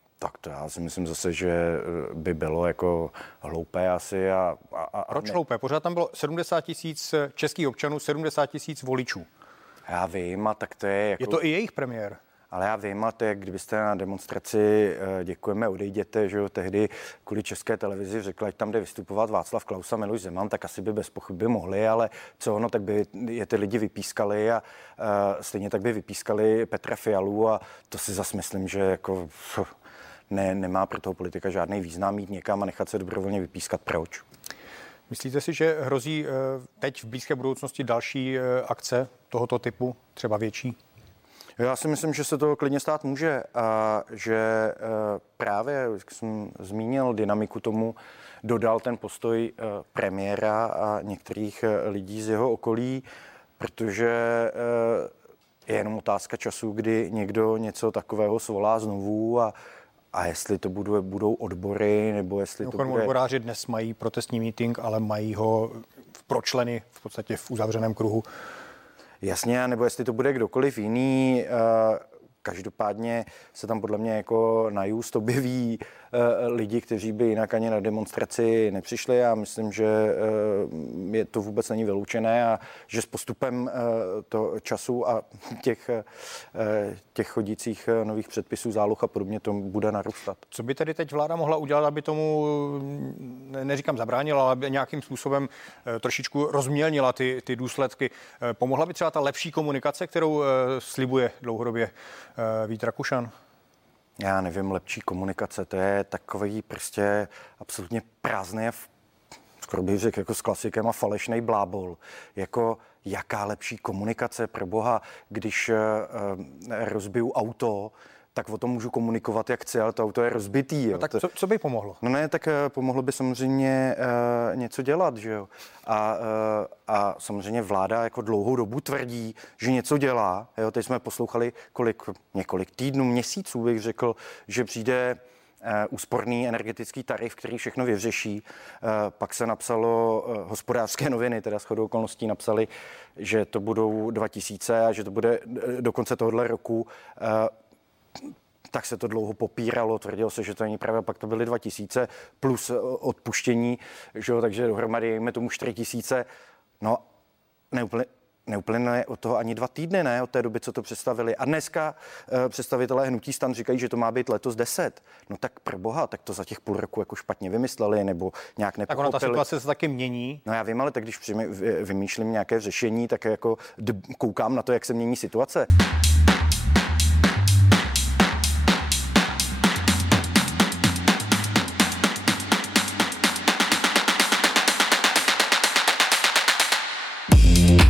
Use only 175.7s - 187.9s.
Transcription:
175.80 kick, snare
175.92 D#2
176.04 D#2, open hi-hat
176.16 D#2
176.28 kick, snare
176.40 D#2
176.52 D#1, open hi-hat
176.64 D#2
176.76 kick, snare
176.88 D#2
176.99 D#2, open hi-hat
177.12 D#2
177.24 kick, snare
177.36 G2
177.48 G2, open hi-hat
177.60 G2
177.72 kick, snare
177.84 C2
177.96 C2, open hi-hat
178.08 C2
178.20 kick, snare
178.32 D2
178.44 D2, open hi-hat
178.56 D2
178.68 kick, snare
178.80 D2
178.92 C2, open hi-hat
179.04 C2
179.16 kick, snare
179.28 C2
179.40 C2, open hi-hat
179.52 C2
179.64 kick, snare, closed hi-hat
179.76 F2, closed hi-hat
179.88 F2, snare, open hi-hat
180.00 F2, closed hi-hat
180.12 kick, snare, closed hi-hat, mid tom
180.24 F2, closed hi-hat
180.36 F1, snare, open hi-hat
180.48 F2, closed hi-hat
180.60 kick, snare, closed hi-hat
180.72 F2, closed hi-hat
180.84 F2, snare, mid tom, open hi-hat
180.96 F2, closed hi-hat
181.08 kick, snare, closed hi-hat
181.20 G#2, closed hi-hat
181.32 G#2, snare, open hi-hat
181.44 G#2, closed hi-hat
181.56 kick, snare, closed hi-hat, mid tom
181.68 F2, closed hi-hat
181.80 F2, snare, open hi-hat
181.92 F2, closed hi-hat
182.04 kick, snare, closed hi-hat
182.16 G2, closed hi-hat
182.28 G2, snare, mid tom, open hi-hat
182.40 G2, closed hi-hat
182.52 kick, snare, closed hi-hat
182.64 G2, closed hi-hat
182.76 G2, snare, open hi-hat
182.88 G2, closed hi-hat
183.00 kick, snare, closed hi-hat, mid tom
183.12 F2, closed hi-hat
183.24 F2, snare, open hi-hat
183.36 F2, closed hi-hat
183.48 kick, snare, closed hi-hat
183.60 D#2, snare, closed hi-hat
183.72 D#2, snare, mid tom, open hi-hat
183.84 D#2, snare, closed hi-hat
183.96 kick, snare, closed hi-hat
184.08 D#2, snare, closed hi-hat
184.20 D#1, snare, open hi-hat
184.32 D#2, snare, closed hi-hat
184.44 kick, snare, closed hi-hat, mid tom
184.56 D#2, snare, closed hi-hat
184.68 D#2, snare, open hi-hat
184.80 D#2, snare, closed hi-hat
184.92 kick, snare, closed hi-hat
185.04 G2, snare, closed hi-hat
185.16 G2, snare, mid tom, open hi-hat
185.28 G2, snare, closed hi-hat
185.40 kick, snare, closed hi-hat
185.52 C2, snare, closed hi-hat
185.64 C2, snare, open hi-hat
185.76 C2, snare, closed hi-hat
185.88 kick, snare, closed hi-hat, mid tom
186.00 D2, snare, closed hi-hat
186.11 D2, snare, open hi-hat
186.24 D2, snare, closed hi-hat
186.36 kick, snare, closed hi-hat
186.48 D2, snare, closed hi-hat
186.60 C2, snare, mid tom, open hi-hat
186.72 C2, snare, closed hi-hat
187.32 kick, closed hi-hat, crash
187.44 F2, closed hi-hat
187.56 F2, open hi-hat
187.68 F2, closed hi-hat
187.80 kick, cross-stick, clap, closed hi-hat, mid tom

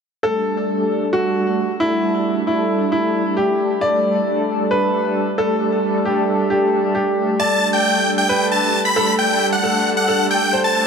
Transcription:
0.23 G3 A3 D4 A4
0.34 G3 A3 D4 A4
0.45 G3 A3 D4 A4
0.68 G3 A3 D4 A4
0.90 G3 A3 D4 A4
1.13 G3 A3 D4 F#4 A4
1.24 G3 A3 D4 A4
1.35 G3 A3 D4 A4
1.46 G3 A3 D4 A4
1.80 G3 A3 D4 E4 A4
2.02 G3 A3 D4 A4
2.13 G3 A3 D4 A4
2.25 G3 A3 D4 A4
2.47 G3 A3 D4 E4 A4
2.69 G3 A3 D4 A4
2.92 G3 A3 D4 E4 A4
3.03 G3 A3 D4 A4
3.14 G3 A3 D4 A4
3.25 G3 A3 D4 A4
3.37 G4
3.59 G3 A3 D4 A4
3.81 G3 A3 D4 A4 D5
3.92 G3 A3 D4 A4
4.04 G3 A3 D4 A4
4.26 G3 A3 D4 A4
4.48 G3 A3 D4 A4
4.71 G3 A3 D4 A4 B4
4.82 G3 A3 D4 A4
4.94 G3 A3 D4 A4
5.05 G3 A3 D4 A4
5.38 G3 A3 D4 A4
5.61 G3 A3 D4 A4
5.72 G3 A3 D4 A4
5.83 G3 A3 D4 A4
6.05 G3 A3 D4 G4 A4
6.27 G3 A3 D4 A4
6.50 G3 A3 D4 G4 A4
6.61 G3 A3 D4 A4
6.72 G3 A3 D4 A4
6.84 G3 A3 D4 A4
6.95 G4
7.17 G3 A3 D4 A4
7.39 G3 A3 D4 A4 D5 A5
7.51 G3 A3 D4 A4
7.62 G3 A3 D4 A4
7.73 G5
7.84 G3 A3 D4 A4
8.06 G3 A3 D4 A4
8.18 G5
8.29 G3 A3 D4 A4 B4
8.40 G3 A3 D4 A4
8.51 G3 A3 D4 A4 A5
8.62 G3 A3 D4 A4
8.85 B5
8.96 G3 A3 D4 A4
9.18 G3 A3 D4 A4 G5
9.30 G3 A3 D4 A4
9.41 G3 A3 D4 A4
9.52 F#5
9.63 G3 A3 D4 A4
9.86 G3 A3 D4 A4
9.97 F#5
10.08 G3 A3 D4 A4
10.19 G3 A3 D4 A4
10.31 G3 A3 D4 A4 G5
10.42 G3 A3 D4 A4
10.53 C5
10.64 A5
10.75 G3 A3 D4 A4

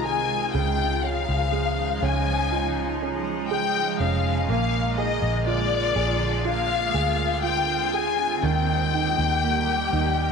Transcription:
Already playing: C2 C3 D#3 G#3 D#4 F4 G#4 C5
0.05 G#4 G#5
0.54 C#2 C#3 F3 G#3 D#4 G5
1.03 C#4 F5
1.29 C#2
1.52 G#3
2.02 C#2 C#4 G#5
2.52 F4
3.02 C#4
3.51 G#3 G5
4.00 F1 C#4 F5
4.49 A#1 D3 A#3 F4 F5
4.98 G#4 D#5
5.22 A#1
5.47 F4 D5
5.96 A#1 G#4
6.44 C4 F4 F5
6.94 D2 G#4
7.43 F4 G5
7.94 G#4 G#5
8.43 D#2 D#3 G3 A#3 G4 G5
8.94 D#4
9.18 D#2
9.43 A#3
9.93 D#2 D#4

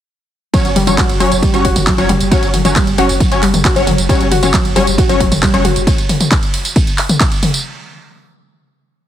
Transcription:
0.54 F#3 C#4 C#5, kick, closed hi-hat, ride, tambourine
0.65 F#1, closed hi-hat, tambourine
0.76 F#1 G3, open hi-hat, mid tom
0.87 F#1 F#3 C#4 C#5, closed hi-hat, mid tom, tambourine
0.98 F#4, kick, clap, closed hi-hat, ride, tambourine
1.09 F#1, closed hi-hat, tambourine
1.20 F#1 F#3 C#4 C#5, open hi-hat
1.32 F#1, closed hi-hat, tambourine
1.42 G3, kick, closed hi-hat, ride, tambourine
1.54 F#1 F#3 C#4 C#5, closed hi-hat, tambourine
1.65 F#1 F#4, kick, open hi-hat
1.76 F#1, open hi-hat, mid tom, tambourine
1.87 F#3, kick, clap, closed hi-hat, ride, tambourine
1.98 F#1 F#3 C#4 C#5, closed hi-hat, tambourine
2.09 F#1 G3, open hi-hat, mid tom
2.20 F#1, closed hi-hat, tambourine
2.31 F#3 C#4 F#4 C#5, kick, closed hi-hat, ride, tambourine
2.43 F#1, closed hi-hat, tambourine
2.54 F#1 F#3, open hi-hat, mid tom
2.65 F#1 F#3 C#4 C#5, closed hi-hat, mid tom, tambourine
2.76 G3, kick, clap, closed hi-hat, ride, tambourine
2.87 F#1, closed hi-hat, tambourine
2.98 F#1 F#3 C#4 F#4 C#5, open hi-hat
3.09 F#1, open hi-hat, tambourine
3.20 F#3, kick, closed hi-hat, ride, tambourine
3.32 F#1 F#3 C#4 C#5, closed hi-hat, tambourine
3.43 F#1 G3, clap, open hi-hat
3.54 F#1, closed hi-hat, mid tom, tambourine
3.65 F#4, kick, clap, closed hi-hat, ride, tambourine
3.76 F#1 F#3 C#4 C#5, closed hi-hat, tambourine
3.87 F#1 F#3, open hi-hat, mid tom
3.98 F#1, closed hi-hat, tambourine
4.09 F#3 G3 C#4 C#5, kick, closed hi-hat, ride, tambourine
4.20 F#1, closed hi-hat, tambourine
4.31 F#1 F#4, open hi-hat, mid tom
4.43 F#1 F#3 C#4 C#5, closed hi-hat, mid tom, tambourine
4.54 F#3, kick, clap, closed hi-hat, ride
4.65 F#1, closed hi-hat, tambourine
4.76 F#1 F#3 G3 C#4 C#5, open hi-hat
4.87 F#1, closed hi-hat, tambourine
4.98 F#4, kick, closed hi-hat, ride, tambourine
5.09 F#1 F#3 C#4 C#5, closed hi-hat, tambourine
5.20 F#1 F#3, kick, open hi-hat
5.32 F#1, open hi-hat, mid tom, tambourine
5.42 G3, kick, clap, closed hi-hat, ride, tambourine
5.54 F#1 F#3 C#4 C#5, closed hi-hat, tambourine
5.65 F#1 F#4, open hi-hat, mid tom
5.76 F#1, closed hi-hat, tambourine
5.87 kick, closed hi-hat, ride, tambourine
5.98 closed hi-hat, tambourine
6.09 open hi-hat, mid tom
6.20 closed hi-hat, mid tom, tambourine
6.31 kick, clap, closed hi-hat, ride, tambourine
6.43 closed hi-hat, tambourine
6.54 open hi-hat
6.65 open hi-hat, tambourine
6.76 kick, closed hi-hat, ride, tambourine
6.87 closed hi-hat, tambourine
6.98 clap, open hi-hat
7.09 closed hi-hat, mid tom, tambourine
7.20 kick, clap, closed hi-hat, ride, tambourine
7.32 closed hi-hat, tambourine
7.43 open hi-hat, mid tom
7.54 closed hi-hat, tambourine

